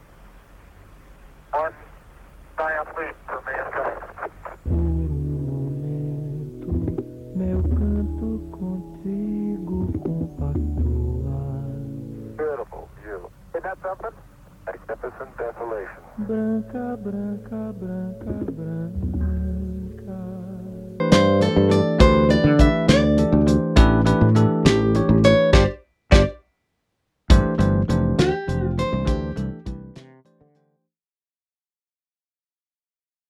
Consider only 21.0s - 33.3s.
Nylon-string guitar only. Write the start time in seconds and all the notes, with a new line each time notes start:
Already playing: C5
21.13 C5
21.42 A4
21.71 D5
22.01 C5
22.31 D5
22.61 E5
22.89 D5
24.66 G4
25.25 C#5
25.53 G4 C5 D5
26.12 G4 C5 D5
28.20 G4
28.66 F4
28.79 C5
29.08 G4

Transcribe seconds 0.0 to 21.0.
one giant leap for mankind. Momento, meu canto contigo compactua. Branca, branca, branca, branca.